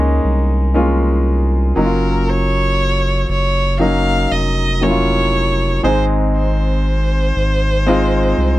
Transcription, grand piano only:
0.00 0.70 G#3 medium
0.00 0.70 A#3 medium
0.00 0.70 C#4 medium
0.00 0.70 D#4 medium
0.74 1.71 G#3 medium
0.74 1.72 A#3 medium
0.74 1.72 C#4 medium
0.74 1.72 F4 medium
1.76 3.70 F#3 medium
1.76 3.70 A#3 medium
1.76 3.70 C#4 medium
1.76 1.83 D#4 medium
1.84 3.73 F4 medium
3.79 4.76 F#3 medium
3.79 4.77 A#3 medium
3.79 4.77 C#4 medium
3.79 4.77 D#4 medium
4.81 5.78 F#3 medium
4.81 5.78 A#3 medium
4.81 5.79 C#4 medium
4.81 4.89 E4 medium
4.89 5.82 F4 medium
5.83 7.32 G#2 medium
5.83 7.77 G#3 medium
5.83 7.77 C4 medium
5.83 7.77 D#4 medium
5.83 7.77 G#4 medium
7.86 8.59 G#3 medium
7.86 8.59 C4 medium
7.86 8.59 D#4 medium
7.86 8.59 F4 medium

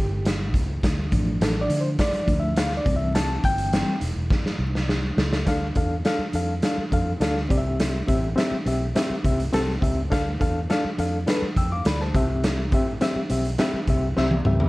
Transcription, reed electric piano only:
0.00 0.37 G4 medium
1.11 2.26 F3 medium
1.11 2.26 A3 medium
1.11 2.27 D4 medium
1.42 1.60 A4 medium
1.61 1.81 D5 medium
1.81 1.89 C5 medium
2.00 2.40 D5 medium
2.27 2.54 F3 soft
2.27 2.54 A3 soft
2.27 2.54 D4 medium
2.40 2.59 E5 medium
2.58 2.77 F5 medium
2.77 2.95 D5 medium
2.85 3.69 E3 medium
2.85 3.69 G3 soft
2.85 3.69 C4 medium
2.96 3.16 E5 medium
3.15 3.45 A5 loud
3.45 3.99 G5 loud
3.73 3.99 E3 soft
3.73 3.99 G3 soft
3.73 4.00 C4 medium
5.46 5.66 D4 loud
5.46 5.66 A4 medium
5.46 5.67 F5 loud
5.75 5.95 D4 medium
5.75 5.95 A4 medium
5.75 5.96 F5 medium
6.05 6.24 D4 loud
6.05 6.24 A4 medium
6.05 6.25 F5 loud
6.34 6.53 D4 medium
6.34 6.54 A4 medium
6.34 6.54 F5 medium
6.63 6.82 D4 medium
6.63 6.83 A4 medium
6.63 6.83 F5 medium
6.92 7.11 D4 medium
6.92 7.11 A4 medium
6.92 7.12 F5 medium
7.20 7.40 D4 medium
7.20 7.40 A4 medium
7.20 7.41 F5 loud
7.49 7.96 C4 medium
7.49 7.97 G4 medium
7.49 7.57 D5 medium
7.58 8.00 E5 medium
8.07 8.27 C4 medium
8.07 8.27 G4 medium
8.07 8.27 E5 loud
8.36 8.56 C4 loud
8.36 8.56 G4 medium
8.36 8.56 E5 loud
8.66 8.85 C4 medium
8.66 8.85 G4 medium
8.66 8.86 E5 medium
8.95 9.14 C4 medium
8.95 9.14 G4 medium
8.95 9.15 E5 medium
9.24 9.43 C4 medium
9.24 9.44 G4 medium
9.24 9.44 E5 medium
9.52 9.72 C4 loud
9.52 9.72 G4 medium
9.52 9.73 A4 loud
9.81 10.01 C4 medium
9.81 10.01 G4 medium
9.81 10.02 E5 medium
10.10 10.30 D4 loud
10.10 10.30 A4 loud
10.10 10.31 F5 loud
10.40 10.59 D4 medium
10.40 10.59 A4 medium
10.40 10.60 F5 loud
10.69 10.88 D4 loud
10.69 10.88 A4 loud
10.69 10.89 F5 loud
10.98 11.17 D4 medium
10.98 11.17 A4 medium
10.98 11.18 F5 medium
11.26 11.46 D4 medium
11.26 11.46 A4 medium
11.26 11.46 B4 loud
11.57 11.71 G5 medium
11.57 11.71 E6 medium
11.72 11.85 F5 medium
11.72 11.85 D6 medium
11.87 12.00 D5 medium
11.87 12.00 B5 medium
12.01 12.29 C5 soft
12.01 12.28 A5 medium
12.14 12.61 C4 medium
12.14 12.61 G4 medium
12.14 12.62 E5 medium
12.72 12.91 C4 medium
12.72 12.92 G4 medium
12.72 12.92 E5 medium
13.01 13.20 C4 loud
13.01 13.20 G4 medium
13.01 13.20 E5 loud
13.30 13.49 C4 medium
13.30 13.49 G4 medium
13.30 13.50 E5 medium
13.58 13.78 C4 medium
13.58 13.78 G4 medium
13.58 13.79 E5 medium
13.88 14.07 C4 medium
13.88 14.07 G4 medium
13.88 14.08 E5 medium
14.16 14.36 C4 loud
14.16 14.36 G4 medium
14.16 14.36 E5 loud
14.45 14.64 C4 medium
14.45 14.65 G4 medium
14.45 14.65 E5 medium

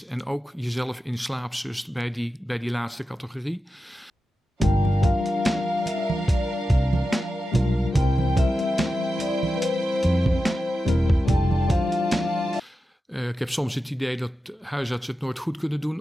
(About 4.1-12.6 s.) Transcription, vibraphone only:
4.63 5.06 G5 medium
5.04 5.83 F5 medium
5.87 6.06 E5 medium
6.29 7.50 D5 medium
7.96 8.35 G5 medium
8.38 9.23 E5 medium
9.21 9.57 D5 medium
9.56 9.62 B4 medium
9.62 10.83 C5 medium
11.29 11.68 G5 medium
11.71 12.56 F5 medium
12.54 12.60 E5 medium

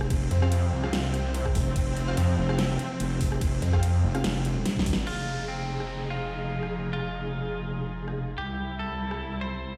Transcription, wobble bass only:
0.00 0.29 F1 loud
1.55 1.74 F1 loud
1.76 2.16 F1 loud
2.38 2.78 F1 loud
3.00 3.61 F1 loud
4.03 4.23 F1 loud
4.24 4.64 F1 loud
4.86 5.05 G#1 loud
5.07 8.36 F1 medium
8.38 9.77 C2 medium

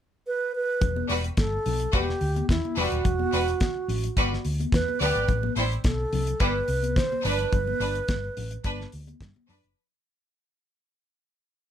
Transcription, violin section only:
1.09 1.22 G3 medium
1.09 1.22 F#4 medium
1.09 1.22 B4 medium
1.93 2.06 G3 medium
1.93 2.06 F#4 medium
1.93 2.06 B4 medium
2.77 3.01 G3 medium
2.77 3.01 F#4 medium
2.77 3.01 B4 medium
3.33 3.46 G3 medium
3.33 3.46 F#4 medium
3.33 3.46 B4 loud
4.17 4.30 G3 medium
4.17 4.30 F#4 medium
4.17 4.30 B4 medium
5.01 5.25 B3 medium
5.01 5.25 G4 medium
5.01 5.25 D5 medium
5.57 5.69 G3 medium
5.57 5.70 E4 medium
5.57 5.69 C5 medium
6.40 6.53 G3 medium
6.40 6.53 E4 medium
6.40 6.53 B4 medium
7.25 7.49 D4 medium
7.25 7.49 B4 medium
7.81 7.93 D4 medium
7.81 7.93 B4 medium
8.65 8.77 D4 medium
8.65 8.77 B4 loud
9.49 9.73 D4 medium
9.49 9.73 B4 medium

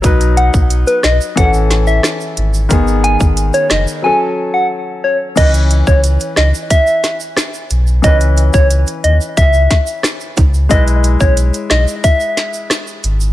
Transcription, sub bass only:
0.04 0.50 B1 loud
0.54 0.84 B1 loud
1.04 1.19 B1 loud
1.37 2.00 A1 loud
2.37 2.68 G#1 loud
2.71 3.17 G#1 loud
3.21 3.51 G#1 medium
3.71 3.86 F#1 loud
5.37 5.83 C#2 loud
5.87 6.18 C#2 medium
6.37 6.53 C#2 loud
7.71 8.01 B1 medium
8.04 8.50 C#2 loud
8.54 8.84 C#2 loud
9.04 9.19 D#2 medium
9.37 9.68 C#2 loud
10.38 10.68 C#2 medium
10.71 11.17 B1 loud
11.21 11.51 B1 loud
11.71 11.86 B1 loud
13.04 13.33 G#1 loud

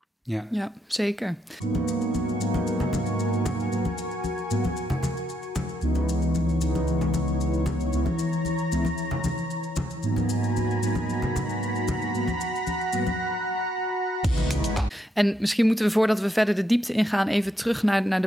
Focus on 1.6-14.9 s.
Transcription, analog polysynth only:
1.60 2.37 G#2 medium
1.60 2.37 F#3 medium
1.60 2.37 A#3 medium
1.60 2.37 B3 medium
1.60 2.37 D#4 medium
2.39 3.68 G#2 medium
2.39 3.68 F#3 medium
2.39 3.69 A#3 medium
2.39 3.69 B3 medium
2.39 3.69 D#4 medium
3.71 3.85 G#2 medium
3.71 3.85 F#3 medium
3.71 3.85 A#3 medium
3.71 3.85 B3 medium
3.71 3.86 F#4 medium
4.50 4.64 G#2 medium
4.50 4.64 F#3 medium
4.50 4.64 A#3 medium
4.50 4.64 B3 medium
4.50 4.65 F#4 loud
5.81 6.58 C#2 medium
5.81 6.58 E3 medium
5.81 6.58 G#3 medium
5.81 6.58 B3 medium
5.81 6.58 D#4 medium
6.60 7.89 C#2 medium
6.60 7.89 E3 medium
6.60 7.90 G#3 medium
6.60 7.90 B3 medium
6.60 7.90 D#4 medium
7.92 8.06 C#2 medium
7.92 8.06 E3 medium
7.92 8.07 G#3 medium
7.92 8.07 B3 medium
7.92 8.07 E4 medium
8.71 8.85 C#2 medium
8.71 8.85 E3 medium
8.71 8.85 G#3 medium
8.71 8.86 B3 medium
8.71 8.86 E4 loud
10.02 10.79 G#2 medium
10.02 10.79 F#3 medium
10.02 10.79 A#3 medium
10.02 10.79 B3 medium
10.02 10.80 D#4 medium
10.81 12.10 G#2 medium
10.81 12.10 F#3 medium
10.81 12.11 A#3 medium
10.81 12.11 B3 medium
10.81 12.11 D#4 medium
12.13 12.27 G#2 medium
12.13 12.27 F#3 medium
12.13 12.28 A#3 medium
12.13 12.28 B3 medium
12.13 12.28 F#4 medium
12.92 13.06 G#2 medium
12.92 13.06 F#3 medium
12.92 13.06 A#3 medium
12.92 13.07 B3 medium
12.92 13.07 F#4 loud
14.23 14.90 E3 medium
14.23 14.90 G#3 medium
14.23 14.90 B3 medium
14.23 14.90 D#4 loud

